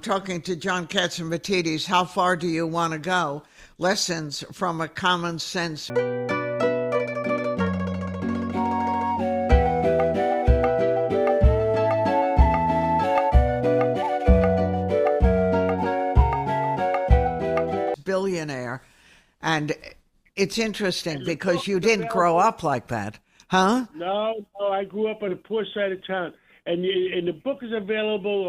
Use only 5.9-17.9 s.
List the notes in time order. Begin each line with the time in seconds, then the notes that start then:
Already playing: B2
5.96 G4 B4
6.29 B3 D4 F#4 B4 D5
6.60 B3 D4 F#4 B4 E5
6.92 B4 D5
7.00 D5
7.07 D5
7.15 D5
7.24 B3 D4 F#4 D5
7.29 D5
7.38 D5
7.44 D5
7.57 F#2 A#4 C#5
7.66 C#5
7.73 C#5
7.79 C#5
7.87 C#5
7.94 C#5
8.01 C#5
8.07 C#5
8.14 C#5
8.22 A#3 C#4 F#4 C#5
8.29 C#5
8.35 C#5
8.42 C#5
8.50 C#5 F#5
8.54 A#3 C#4 F#4 C#5 A#5
8.65 C#5
8.71 C#5
8.80 C#5
8.87 C#5
8.93 C#5
9.01 C#5
9.18 A#3 C#4 F#4 C#5 G5
9.24 F#5
9.49 E2 E4 G4 B4 E5 F#5 G5, bombo low
9.65 E4 B4 G5
9.82 B3 E4 G4 B4 E5 G5, bombo rim
9.99 E4 B4 G5, bombo rim
10.14 B3 E4 G4 B4 D5 E5 F#5 G5
10.30 E4 B4 G5, bombo rim
10.45 B2 E4 G4 B4 E5 G5, bombo low
10.49 E5
10.63 E4 G4 B4 E5 G5, bombo rim
10.78 B3 E4 G4 B4 E5 G5
10.96 E4 B4 G5
11.10 B3 E4 G4 A4 B4 D5 E5 G5
11.27 E4 B4 G5, bombo rim
11.41 A2 E4 A4 D#5 E5, bombo low
11.45 A5
11.56 E5 A5
11.61 E4 A4
11.73 C#4 E4 A4 C#5 E5 A5, bombo rim
11.91 E4 A4 C#5 E5 A5, bombo rim
12.05 C#4 E4 A4 C#5 E5 F#5 A5
12.22 E4 A4 A5, bombo rim
12.37 E2 E4 A4 E5 A5, bombo low
12.41 A#5
12.45 A5
12.51 E4 A4 A5, bombo rim
12.67 C#4 E4 A4 E5 A5
12.73 A5
12.83 E4 A4 A5
12.99 C#4 E4 A4 C#5 E5 A5
13.04 F#5
13.15 E4 A4 C#5 E5 A5, bombo rim
13.32 B2 B4 D5 F#5, bombo low
13.48 D5 F#5
13.63 D4 F#4 B4 D5 E5 F#5, bombo rim
13.79 D5 F#5, bombo rim
13.94 D4 F#4 B4 D5 F#5
14.03 F#5 A5
14.08 D5 F#5
14.12 D5, bombo rim
14.20 D5 F#5
14.24 F#2 B4 D5 E5 F#5
14.28 bombo low
14.41 B4 D5 F#5, bombo rim
14.57 D4 F#4 B4 D5 F#5
14.73 D5 F#5
14.89 D4 F#4 A4 B4 D5 F#5
15.05 D5 F#5, bombo rim
15.20 F#2 A#4 C#5 F#5, bombo low
15.25 E5
15.38 C#5 F#5
15.52 C#4 F#4 A#4 C#5 F#5, bombo rim
15.69 A#4 C#5 F#5, bombo rim
15.78 C#4 F#5 A5
15.82 F#4 A#4 C#5 F#5, bombo rim
16.00 C#5 F#5
16.15 C#3 A#4 C#5 F#5 B5, bombo rim, bombo low
16.21 A#5
16.31 C#5 F#5, bombo rim
16.45 C#4 F#4 A#4 C#5 E5 F#5 A5
16.63 C#5 F#5, bombo rim
16.77 C#4 F#4 A#4 C#5 F#5, bombo rim
16.94 A#4 C#5 F#5, bombo rim
17.08 E2 E4 G4 B4 E5 F#5 G5, bombo low
17.25 E4 B4 G5
17.40 E4 G4 B4 E5 G5, bombo rim
17.56 E4 B4 G5, bombo rim
17.66 E5 G5
17.71 E4 G4 B4 E5 F#5 G5
17.75 D5
17.87 E4 B4 G5, bombo rim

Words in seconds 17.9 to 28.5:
billionaire. And it's interesting because you didn't grow up like that, huh? No, no, I grew up on the poor side of town, and and the book is available